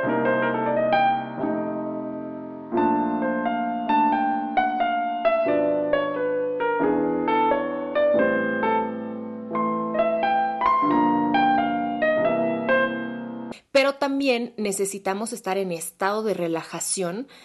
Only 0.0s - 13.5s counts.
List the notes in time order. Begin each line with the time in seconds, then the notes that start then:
0.03 C2 C3 A#3
0.07 D#4 A#4
0.25 C5
0.42 A#4
0.54 A4
0.66 D5
0.77 D#5
0.93 G5
1.38 F2 C3 A3
1.43 D#4
2.72 A#2 F3 A3
2.77 D4 A5
3.22 C5
3.45 F5
3.86 A3 D4 A5
4.12 G5
4.57 F#5
4.80 F5
5.25 E5
5.45 B2 F3 B3 D4 D5
5.93 C#5
6.16 B4
6.60 A#4
6.79 E2 E3 B3 D4
6.83 G#4
7.28 A4
7.51 C#5
7.95 D5
8.14 A2 E3 G3
8.19 C4 C5
8.63 A4
9.51 E3 A3
9.55 C6
9.94 D#5
9.99 E5
10.23 G5
10.61 B5
10.66 C6
10.82 G2 D3
10.89 F3 A#3 A#5
11.34 G5
11.58 F5
12.02 D#5
12.17 C2 C3
12.24 E3 A#3 E5
12.69 C5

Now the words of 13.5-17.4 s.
pero también necesitamos estar en estado de relajación